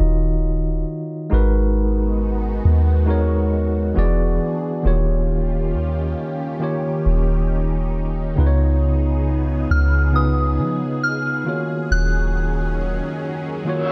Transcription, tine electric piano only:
0.00 0.64 D#3 medium
0.00 0.65 D#4 medium
0.00 0.65 F4 medium
0.00 0.66 F#4 medium
0.00 0.66 D#5 medium
1.30 2.41 G#3 medium
1.30 2.41 D#4 medium
1.30 2.42 F#4 medium
1.30 2.42 A#4 medium
1.34 2.43 B4 medium
3.06 3.96 G#3 medium
3.06 3.96 D#4 medium
3.06 3.95 F#4 medium
3.06 3.97 A#4 medium
3.10 3.98 C#5 medium
3.94 4.69 E3 medium
3.94 4.69 B3 medium
3.94 4.70 F#4 medium
3.94 4.71 G#4 medium
3.99 4.71 D5 loud
4.83 5.94 D#3 medium
4.83 5.94 A#3 medium
4.83 5.95 F4 medium
4.83 5.95 G4 medium
4.87 5.96 C#5 medium
6.59 7.70 D#3 medium
6.59 7.71 A#3 medium
6.59 7.71 F4 medium
6.59 7.72 G4 medium
6.64 7.72 C#5 medium
8.36 9.47 C#3 medium
8.36 9.47 B3 medium
8.36 9.48 D#4 medium
8.36 9.48 F4 medium
8.40 8.46 B4 medium
8.47 9.52 C#5 medium
10.12 11.23 C#3 medium
10.12 11.23 B3 medium
10.12 11.24 D#4 medium
10.12 11.25 F4 medium
10.16 11.25 B4 medium
11.44 12.88 D#3 medium
11.44 12.89 A#3 medium
11.44 12.89 F4 medium
11.44 12.90 F#4 medium
11.49 12.90 C#5 medium
13.65 13.91 D#3 medium
13.65 13.91 A#3 medium
13.65 13.91 F4 medium
13.65 13.91 F#4 medium
13.69 13.91 C#5 medium

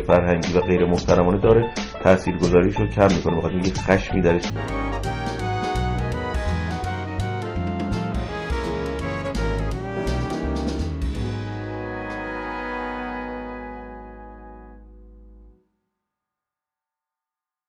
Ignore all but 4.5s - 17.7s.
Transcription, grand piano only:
8.64 8.85 G#3 medium
8.64 8.85 A#3 medium
8.64 8.85 C#4 medium
8.64 8.85 E4 medium
8.64 8.85 G#4 medium
9.96 10.29 E3 medium
9.96 10.29 A#3 medium
9.96 10.29 C#4 medium
9.96 10.29 D#4 medium
9.96 10.29 G4 medium
10.30 10.77 E3 medium
10.30 10.77 A#3 medium
10.30 10.77 C#4 medium
10.30 10.77 D#4 medium
10.30 10.77 G4 loud
11.03 15.40 G#2 medium
11.09 15.46 G#3 medium
11.15 15.52 B3 medium
11.22 15.56 F#4 medium
11.28 15.59 B4 medium

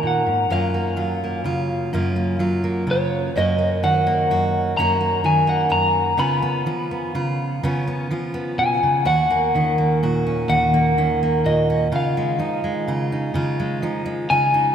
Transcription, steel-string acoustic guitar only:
0.00 0.26 A#2 medium
0.00 0.49 D#3 medium
0.00 0.50 A#3 soft
0.00 0.45 D#4 medium
0.00 0.52 F#4 medium
0.26 0.50 G#2 medium
0.50 1.92 F#2 medium
0.50 0.74 A#3 medium
0.50 1.94 C#4 soft
0.50 0.96 F4 medium
0.74 1.23 A#3 soft
0.96 2.38 F#3 medium
0.96 1.44 F4 medium
1.24 1.93 A#3 soft
1.44 2.39 C#3 medium
1.44 1.92 F4 medium
1.93 3.29 F#2 medium
1.93 2.15 A#3 medium
1.93 3.37 C#4 medium
1.93 2.39 F4 medium
2.16 2.63 A#3 soft
2.39 3.28 F#3 medium
2.39 2.86 F4 medium
2.64 3.29 A#3 medium
2.87 3.29 C#3 medium
2.87 3.34 F4 medium
3.36 4.29 F#2 medium
3.36 3.57 A#3 medium
3.36 4.79 C#4 medium
3.36 3.82 F#4 medium
3.59 4.05 A#3 soft
3.83 5.23 D#3 medium
3.83 4.30 F#4 medium
4.07 4.77 A#3 medium
4.30 4.77 F#2 medium
4.30 4.77 F#4 medium
4.78 5.68 F#2 medium
4.78 4.99 A#3 medium
4.78 6.18 C#4 medium
4.78 5.23 F#4 medium
5.01 5.46 A#3 medium
5.24 6.19 D#3 medium
5.24 5.69 F#4 medium
5.47 6.13 A#3 medium
5.69 6.12 F#2 medium
5.69 6.12 F#4 medium
6.17 6.65 C#3 medium
6.17 6.41 B3 medium
6.17 7.62 C#4 medium
6.17 6.65 F4 medium
6.42 6.90 B3 medium
6.66 8.09 F3 medium
6.66 7.14 F4 medium
6.91 7.62 B3 medium
7.15 7.62 C#3 medium
7.15 7.62 F4 medium
7.63 8.11 C#3 medium
7.63 7.86 B3 medium
7.63 9.01 C#4 medium
7.63 8.10 F4 medium
7.87 8.33 B3 medium
8.11 9.00 F3 medium
8.11 9.05 F4 medium
8.34 9.00 B3 medium
8.58 8.82 B2 medium
8.83 9.06 C#3 medium
9.05 10.47 D#2 medium
9.05 10.01 F#4 medium
9.30 9.77 A#3 medium
9.55 10.96 D#3 medium
9.55 10.26 C#4 medium
9.78 10.73 A#3 medium
10.03 10.97 A#2 medium
10.03 10.48 F#4 medium
10.27 10.97 C#4 soft
10.48 11.91 D#2 medium
10.48 11.44 F#4 medium
10.74 11.21 A#3 medium
10.98 12.38 D#3 medium
10.98 11.68 C#4 medium
11.23 11.87 A#3 medium
11.44 11.91 A#2 medium
11.44 11.86 F#4 medium
11.70 11.87 C#4 soft
11.92 12.39 C#3 medium
11.92 12.87 F4 medium
12.17 12.63 G#3 soft
12.39 13.81 F3 medium
12.39 13.12 D#4 medium
12.64 13.58 G#3 medium
12.88 13.33 C#3 medium
12.88 13.34 F4 medium
13.12 13.83 D#4 medium
13.34 13.81 C#3 medium
13.34 14.29 F4 medium
13.60 14.04 G#3 medium
13.82 14.71 F3 medium
13.82 14.54 D#4 medium
14.06 14.75 G#3 medium
14.30 14.71 C#3 medium
14.30 14.75 F4 medium
14.54 14.75 D#4 medium

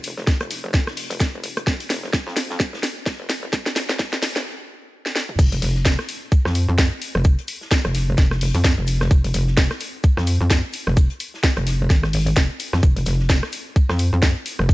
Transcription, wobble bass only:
0.00 0.15 F1 medium
0.17 0.39 F1 loud
0.41 0.62 F1 medium
0.64 1.08 F1 loud
1.10 1.42 F1 medium
1.43 1.65 F1 loud
1.67 2.01 F1 medium
2.03 2.25 F1 medium
2.27 2.71 F2 medium
2.73 2.81 F1 loud
3.06 3.18 F1 medium
3.20 3.41 F1 loud
3.43 3.64 F1 loud
3.66 3.87 F1 loud
3.89 4.11 F1 loud
4.13 4.34 F1 medium
4.36 4.46 F1 loud
5.39 5.50 F1 medium
5.52 5.61 F1 loud
5.62 5.97 F1 loud
6.45 6.66 F2 loud
6.69 6.90 F2 medium
7.15 7.36 F1 loud
7.85 8.16 F1 medium
8.18 8.52 F1 loud
8.55 8.76 F2 loud
8.78 9.09 F1 loud
9.11 9.22 F1 loud
9.24 9.33 F1 loud
9.34 9.69 F1 loud
10.17 10.38 F2 loud
10.41 10.62 F2 medium
10.87 11.08 F1 loud
11.57 11.88 F1 medium
11.90 12.35 G#1 loud
12.36 12.48 F1 loud
12.73 12.81 F2 medium
12.83 12.94 F1 medium
12.96 13.05 F1 loud
13.06 13.41 F1 loud
13.90 14.11 F2 medium
14.13 14.34 F2 medium
14.59 14.74 F1 loud

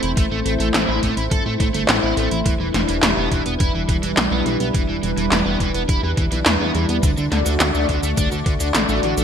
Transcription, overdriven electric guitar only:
0.03 0.10 E4 medium
0.17 0.24 A3 medium
0.31 0.39 A3 medium
0.46 0.53 A3 medium
0.60 0.67 A3 loud
0.74 0.81 A3 medium
0.88 0.99 E4 medium
1.03 1.14 A3 loud
1.17 1.24 E4 medium
1.31 1.42 A4 medium
1.46 1.53 A3 medium
1.60 1.67 A3 medium
1.74 1.81 A3 loud
1.89 1.96 A3 medium
2.03 2.14 E4 medium
2.17 2.28 A3 loud
2.31 2.39 E4 medium
2.46 2.53 E3 medium
2.60 2.67 E3 medium
2.74 2.81 E3 medium
2.89 2.96 E3 loud
3.03 3.10 E3 medium
3.17 3.28 B3 medium
3.32 3.42 E3 loud
3.46 3.53 B3 medium
3.60 3.71 E4 medium
3.75 3.82 E3 medium
3.89 3.96 E3 medium
4.03 4.10 E3 loud
4.17 4.24 E3 medium
4.32 4.42 B3 medium
4.46 4.57 E3 loud
4.60 4.67 B3 medium
4.75 4.82 E3 medium
4.89 4.96 E3 medium
5.03 5.10 E3 medium
5.17 5.24 E3 loud
5.32 5.39 E3 medium
5.46 5.57 B3 medium
5.60 5.71 E3 loud
5.74 5.82 B3 medium
5.89 6.00 E4 medium
6.03 6.10 E3 medium
6.18 6.25 E3 medium
6.32 6.39 E3 loud
6.46 6.53 E3 medium
6.60 6.71 B3 medium
6.75 6.85 E3 loud
6.89 6.96 B3 medium
7.03 7.10 D3 medium
7.18 7.25 D3 medium
7.32 7.39 D3 medium
7.46 7.53 D3 loud
7.60 7.67 D3 medium
7.75 7.85 A3 medium
7.89 7.99 D3 loud
8.03 8.10 A3 medium
8.17 8.28 D4 medium
8.32 8.39 D3 medium
8.46 8.53 D3 medium
8.60 8.67 D3 loud
8.75 8.82 D3 medium
8.89 8.99 A3 medium
9.03 9.14 D3 loud
9.17 9.24 A3 medium

